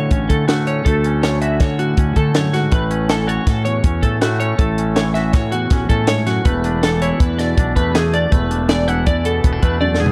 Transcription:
Already playing: D2 A2 D3 A3 C#4 F#4 C#5
0.11 A1 C#4, kick, closed hi-hat
0.29 D3 A3 A4, kick, closed hi-hat
0.48 D2 A3 F#4, snare, closed hi-hat
0.67 C#4 C#5, closed hi-hat
0.85 D2 A3 A4, kick, closed hi-hat
1.04 C#4, closed hi-hat
1.23 D3 C#5, snare, closed hi-hat
1.42 F#4 E5, closed hi-hat
1.60 D3 C#5, kick, snare, closed hi-hat
1.79 A2 F#4, closed hi-hat
1.97 D2 C#4, kick, closed hi-hat
2.16 D3 A3 A4, kick, closed hi-hat
2.35 F#2 C#5, snare, closed hi-hat
2.53 G#2 F#4, snare, closed hi-hat
2.71 A1 A2 A3 B4, kick, closed hi-hat
2.91 C#4, closed hi-hat
3.08 E3 A4, snare, closed hi-hat
3.27 F#4 C#5, closed hi-hat
3.46 A2 A4, kick, snare, closed hi-hat
3.65 E2 C#5, closed hi-hat
3.84 E2 C#4, kick, closed hi-hat
4.02 A2 A3 A4, kick, closed hi-hat
4.21 A2 A3 F#4, snare, closed hi-hat
4.40 C#4 C#5, closed hi-hat
4.58 A1 A2 A3 A4, kick, closed hi-hat
4.78 C#4, closed hi-hat
4.96 E3 C#5, snare, closed hi-hat
5.14 F#4 E5, snare, closed hi-hat
5.33 A2 C#5, kick, snare, closed hi-hat
5.52 E2 F#4, closed hi-hat
5.70 A1 C#4, kick, snare, closed hi-hat
5.89 A2 A3 A4, kick, closed hi-hat
6.07 G#2 C#5, snare, closed hi-hat
6.27 F#2 F#4, snare, closed hi-hat
6.45 E1 E2 A3 B4, kick, closed hi-hat
6.64 D4, closed hi-hat
6.83 E3 A4, snare, closed hi-hat
7.02 E4 C#5, closed hi-hat
7.20 E2 B4, kick, closed hi-hat
7.38 B2 D5, snare, closed hi-hat
7.58 B1 D4, kick, closed hi-hat
7.76 E2 A3 B4, kick, closed hi-hat
7.95 E2 A3 G#4, snare, closed hi-hat
8.13 D4 D5, closed hi-hat
8.31 E1 E2 A3 B4, kick, closed hi-hat
8.51 D4, closed hi-hat
8.68 E3 D5, snare, closed hi-hat
8.88 E4 F#5, closed hi-hat
9.06 E2 D5, kick, closed hi-hat
9.25 B2 A4, closed hi-hat
9.44 E1 B3, kick, closed hi-hat
9.53 D4
9.63 E2 A3 B4, kick, closed hi-hat
9.81 F#2 D5, high tom
9.94 snare
10.00 G#2 G#4
10.06 floor tom

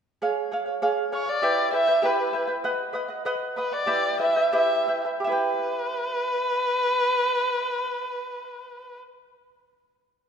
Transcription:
0.22 G#4 C#5 F5
0.52 G#4 C#5 F5
0.66 C#5 F5
0.82 G#4 C#5 F5
1.12 G#4 C#5 F5
1.26 C#5 D5 F5
1.42 E4 G4 B4 E5 G5
1.72 E4 B4 E5 G5
1.87 E4 B4 G5
2.02 E4 G4 B4 E5 G5
2.33 E4 B4 E5 G5
2.47 E4 B4 G5
2.64 B4 D#5 F#5
2.93 B4 D#5 F#5
3.08 D#5 F#5
3.25 B4 D#5 F#5
3.56 B4 D#5 F#5
3.72 D5 D#5 F#5
3.86 E4 G4 B4 E5 G5
4.19 E4 B4 E5 G5
4.36 E4 B4 G5
4.53 E4 G4 B4 E5 G5
4.87 E4 B4 E5 G5
5.05 E4 B4 G5
5.20 G4
5.24 E4 B4 E5
5.29 B4 G5

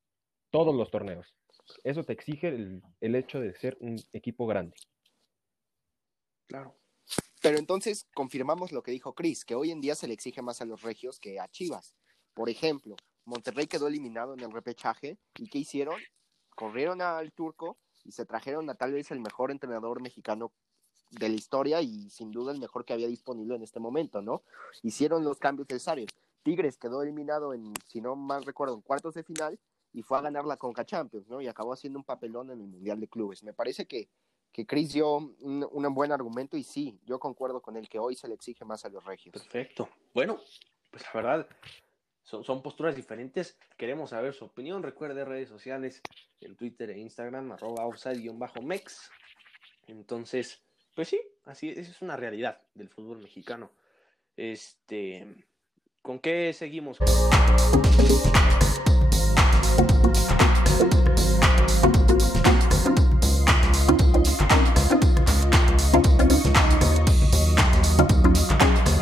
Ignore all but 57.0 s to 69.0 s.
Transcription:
Already playing: A#3 C4 D4 G#4 C5 D5 A#5
57.06 A#1, open hi-hat, tambourine, low conga
57.32 kick, snare, clap, closed hi-hat, tambourine, high conga
57.48 A#1, closed hi-hat
57.58 open hi-hat, tambourine
57.73 A#3 C4 D4 G#4, closed hi-hat, high conga
57.84 A#1, kick, snare, closed hi-hat, tambourine
57.91 snare, tambourine
57.98 A#3 C4 D4 G#4, snare, closed hi-hat, tambourine
58.04 snare, tambourine
58.09 A#3 C4 D4 G#4, open hi-hat, tambourine
58.24 F1, snare, closed hi-hat, high conga, low conga
58.35 kick, snare, clap, closed hi-hat, tambourine
58.50 closed hi-hat
58.61 G#1 F#3 C5 F5, cross-stick, open hi-hat, tambourine, high conga, low conga
58.76 closed hi-hat
58.86 kick, closed hi-hat, tambourine
59.01 high conga
59.12 G#1, open hi-hat, tambourine, low conga
59.37 kick, snare, clap, closed hi-hat, tambourine, high conga
59.53 G#1, snare, closed hi-hat
59.63 open hi-hat, tambourine
59.78 A#3 C4 F4 F#4, closed hi-hat, high conga
59.89 G#1, kick, closed hi-hat, tambourine, low conga
60.04 A#3 C4 F4 F#4, closed hi-hat
60.14 snare, open hi-hat, tambourine
60.29 D#1, clap, closed hi-hat, high conga
60.40 A#3 C4 F4 F#4, kick, snare, clap, closed hi-hat, tambourine
60.55 closed hi-hat
60.66 G#1, cross-stick, snare, open hi-hat, tambourine, high conga
60.80 A#3 C4 F4 F#4, closed hi-hat
60.91 kick, closed hi-hat, tambourine
61.06 cross-stick, high conga
61.17 G#1, open hi-hat, tambourine, low conga
61.42 kick, snare, clap, closed hi-hat, tambourine, high conga
61.58 G#1, closed hi-hat
61.68 open hi-hat, tambourine
61.83 A#3 C4 F4 F#4, closed hi-hat, high conga
61.94 G#1, kick, closed hi-hat, tambourine
62.08 A#3 C4 F4 F#4, closed hi-hat
62.20 open hi-hat, tambourine
62.35 D#1, snare, closed hi-hat, high conga, low conga
62.45 A#3 C4 F4 F#4, kick, snare, clap, closed hi-hat, tambourine
62.61 closed hi-hat
62.70 G#1, cross-stick, open hi-hat, tambourine, high conga, low conga
62.85 C4 C#4 D#4 F4, closed hi-hat
62.96 F4 D#5 C6, kick, closed hi-hat, tambourine
63.11 high conga
63.22 C#2, open hi-hat, tambourine, low conga
63.48 kick, snare, clap, closed hi-hat, tambourine, high conga
63.63 C#2, snare, closed hi-hat
63.74 open hi-hat, tambourine
63.88 C4 C#4 D#4 F4, closed hi-hat, high conga
63.99 C#2, kick, closed hi-hat, tambourine, low conga
64.14 C4 C#4 D#4 F4, closed hi-hat
64.24 snare, open hi-hat, tambourine
64.40 G#1, clap, closed hi-hat, high conga
64.50 C4 C#4 D#4 A#4, kick, snare, clap, closed hi-hat, tambourine
64.65 closed hi-hat
64.76 C#2, cross-stick, snare, open hi-hat, tambourine, high conga
64.90 C4 C#4 D#4 F4, closed hi-hat
65.02 C#6, kick, closed hi-hat, tambourine
65.17 cross-stick, closed hi-hat, high conga
65.27 C#2, clap, open hi-hat, tambourine, low conga
65.42 closed hi-hat
65.52 kick, snare, clap, closed hi-hat, tambourine, high conga
65.68 C#2, closed hi-hat
65.79 open hi-hat, tambourine
65.93 C4 C#4 D#4 F4, closed hi-hat, high conga
66.04 C#2, kick, closed hi-hat, tambourine, swell
66.19 C4 C#4 D#4 F4, closed hi-hat
66.30 C4 C#4 D#4 F4, open hi-hat, tambourine
66.44 C#2, snare, closed hi-hat, high conga, low conga
66.56 kick, snare, clap, closed hi-hat, tambourine
66.70 closed hi-hat
66.81 D#2, cross-stick, open hi-hat, tambourine, high conga, low conga
66.96 closed hi-hat
67.07 F#3 F5, kick, closed hi-hat, tambourine, crash
67.22 high conga
67.33 D#2, open hi-hat, tambourine, low conga
67.58 kick, snare, clap, closed hi-hat, tambourine, high conga
67.73 D#2, snare, closed hi-hat
67.83 open hi-hat, tambourine
67.98 F#3 C#4 D#4 F4, closed hi-hat, high conga
68.09 D#2, kick, closed hi-hat, tambourine, low conga
68.24 F#3 C#4 D#4 F4, closed hi-hat
68.35 snare, open hi-hat, tambourine
68.50 A#1, clap, closed hi-hat, high conga
68.60 F#3 C#4 D#4 G#4, kick, snare, clap, closed hi-hat, tambourine
68.76 closed hi-hat
68.86 D#2, cross-stick, snare, open hi-hat, tambourine, high conga

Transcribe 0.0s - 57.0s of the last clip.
todos los torneos. Eso te exige el, el hecho de ser un equipo grande. Claro. Pero entonces confirmamos lo que dijo Chris, que hoy en día se le exige más a los regios que a Chivas. Por ejemplo, Monterrey quedó eliminado en el repechaje y ¿qué hicieron? Corrieron al turco y se trajeron a tal vez el mejor entrenador mexicano de la historia y sin duda el mejor que había disponible en este momento, ¿no? Hicieron los cambios necesarios. Tigres quedó eliminado en, si no mal recuerdo, en cuartos de final y fue a ganar la Conca Champions, ¿no? Y acabó haciendo un papelón en el Mundial de Clubes. Me parece que, que Chris dio un, buen argumento y sí, yo concuerdo con él que hoy se le exige más a los regios. Perfecto. Bueno, pues la verdad, son, son, posturas diferentes. Queremos saber su opinión. Recuerde redes sociales en Twitter e Instagram, arroba offside-mex. Entonces, pues sí, así es una realidad del fútbol mexicano. Este, ¿con qué seguimos?